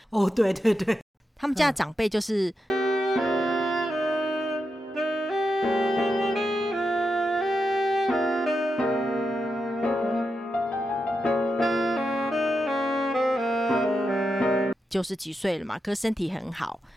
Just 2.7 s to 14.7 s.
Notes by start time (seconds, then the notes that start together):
Already playing: C4 G4 A#4 D#5
3.16 C4 F4 G4 A#4 C#5
3.24 D#5
3.90 D#4
4.95 D#4
5.30 G4
5.62 G#3 A#3 F4 C#5
5.97 G#3 A#3 F4 C#5
6.35 G#4
6.72 F4
7.41 G4
8.08 C4 F4 G4 A#4 D#5
8.46 D#4
8.78 A#3 C4 G4 A#4 D#5
9.83 A#3 C4 F4 G#4 C#5
9.94 A#3
10.03 G#3
10.12 A#3
10.54 F5
10.72 G5
10.89 G#5
11.07 F5
11.24 A#3 F4 G#4 C#5
11.59 A#3 F4 G#4 C#5
11.97 C#4
12.31 D#4
12.67 C#4
13.14 C4
13.37 A#3
13.69 C4 G4 A#4 D#5
13.84 G#3
14.08 G3
14.40 C4 G4 A#4 D#5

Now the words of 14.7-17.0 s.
九十几岁了嘛，可是身体很好。